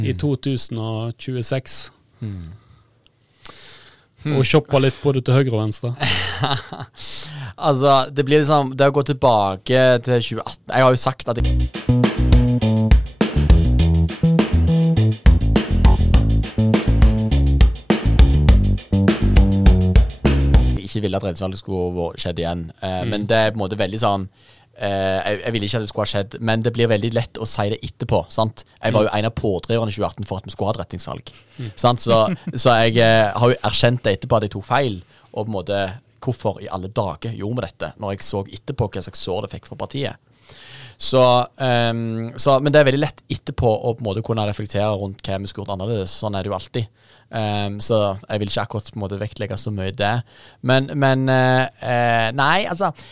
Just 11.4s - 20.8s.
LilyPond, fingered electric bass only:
\new Staff \with { instrumentName = "Fingered electric bass" } { \clef bass \time 4/4 \key a \mixolydian \tempo 4 = 102 b,,8 r16 b,16 r16 b,,16 b,8 a,8 r8. d,16 e,16 b,,16 | e,8 r16 e16 r16 e,16 e8 a,16 r16 e,16 a,,16 r16 e,,16 fis,,16 e,,16 | a,,8 r16 a,16 r16 a,,16 a,8 cis,8 r8. a,,16 cis,16 d,16 | g,,8 r16 g,16 r16 g,,16 g,8 fis,8 r8 cis,8 b,,8 | }